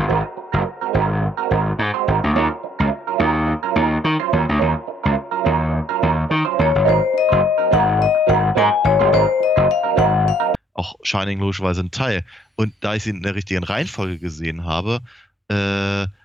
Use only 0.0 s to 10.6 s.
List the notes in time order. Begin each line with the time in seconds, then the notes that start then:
0.08 G#1 G#3 C4 F#4 A#4
0.24 muted clean electric guitar stroke
0.37 muted clean electric guitar stroke
0.52 F#1 G#3 C4 F#4 A#4
0.65 muted clean electric guitar stroke
0.81 G#3 C4 F#4 A#4
0.93 G#1 G#3 C4 F#4 A#4
1.10 muted clean electric guitar stroke
1.22 muted clean electric guitar stroke
1.37 G#3 C4 F#4 A#4
1.49 G#1 G#3 C4 F#4 A#4
1.66 muted clean electric guitar stroke
1.79 G#2, muted clean electric guitar stroke
1.94 G#3 C4 F#4 C5
2.07 G#1 G#3 C4 F#4 A#4
2.23 D2, muted clean electric guitar stroke
2.35 D#2 F#3 C#4 F4 A#4
2.52 muted clean electric guitar stroke
2.64 muted clean electric guitar stroke
2.79 C#2 F#3 C#4 F4 A#4
2.91 muted clean electric guitar stroke
3.07 F#3 C#4 F4 A#4
3.18 D#2 F#3 C#4 F4 A#4
3.35 muted clean electric guitar stroke
3.47 muted clean electric guitar stroke
3.63 F#3 C#4 F4 A#4
3.76 D#2 F#3 C#4 F4 A#4
3.92 muted clean electric guitar stroke
4.04 D#3, muted clean electric guitar stroke
4.20 F#3 C#4 F4 C5
4.32 D#2 F#3 C#4 F4 A#4
4.48 D2, muted clean electric guitar stroke
4.59 D#2 F#3 C#4 F4 A#4
4.76 muted clean electric guitar stroke
4.87 muted clean electric guitar stroke
5.04 C#2 F#3 C#4 F4 A#4
5.16 muted clean electric guitar stroke
5.31 F#3 C#4 F4 A#4
5.44 D#2 F#3 C#4 F4 A#4
5.60 muted clean electric guitar stroke
5.72 muted clean electric guitar stroke
5.89 F#3 C#4 F4 A#4
6.01 D#2 F#3 C#4 F4 A#4
6.17 muted clean electric guitar stroke
6.30 D#3, muted clean electric guitar stroke
6.45 F#3 C#4 F4 C5
6.57 D#2 F#3 C#4 F4 A#4
6.62 C#5
6.73 G1, muted clean electric guitar stroke
6.85 G#1 F#3 C4 D#4 A#4
6.89 C5
7.01 muted clean electric guitar stroke
7.14 muted clean electric guitar stroke
7.18 D#5
7.29 F#1 F#3 C4 D#4 C5
7.42 muted clean electric guitar stroke
7.58 F#3 C4 D#4 A#4
7.70 G#1 F#3 C4 D#4 A#4 F#5
7.86 muted clean electric guitar stroke
7.98 D#5, muted clean electric guitar stroke
8.15 muted clean electric guitar stroke
8.27 G#1 F#3 C4 D#4 A#4 F#5
8.43 muted clean electric guitar stroke
8.55 G#2 F#3 C4 D#4 A#4 G#5
8.72 muted clean electric guitar stroke
8.84 G#1 C#5, muted clean electric guitar stroke
8.99 G1 F#3 C4 D#4 C5
9.12 G#1 F#3 C4 D#4 A#4 C5
9.28 muted clean electric guitar stroke
9.40 D#5, muted clean electric guitar stroke
9.56 F#1 F#3 C4 D#4 C5
9.68 F5, muted clean electric guitar stroke
9.83 F#3 C4 D#4 A#4
9.95 G#1 F#3 C4 D#4 A#4 F#5
10.12 muted clean electric guitar stroke
10.24 muted clean electric guitar stroke
10.28 F5
10.40 F#3 C4 D#4 A#4
10.52 muted clean electric guitar stroke